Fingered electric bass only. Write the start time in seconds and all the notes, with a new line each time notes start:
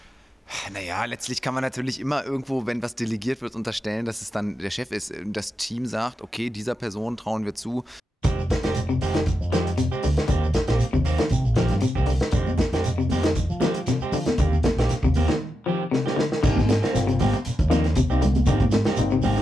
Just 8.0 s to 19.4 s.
8.24 F1
8.64 F1
9.01 F1
9.41 F2
9.92 muted fingered electric bass stroke
10.04 D2
10.29 D#2
10.68 A#1
10.81 muted fingered electric bass stroke
10.93 D#2
11.31 C3
11.45 A#1
11.71 G2
11.96 C2
12.33 F2
12.72 F2
13.10 F2
13.50 F3
14.00 muted fingered electric bass stroke
14.12 F3
14.38 D#2
14.76 A#1
14.89 muted fingered electric bass stroke
15.03 D#2
16.43 G#1
16.57 G#2
16.95 G1
17.20 G#1
17.46 muted fingered electric bass stroke
17.59 D#2
18.10 C2
18.47 G#1
18.60 G#2
18.99 G1
19.23 G#1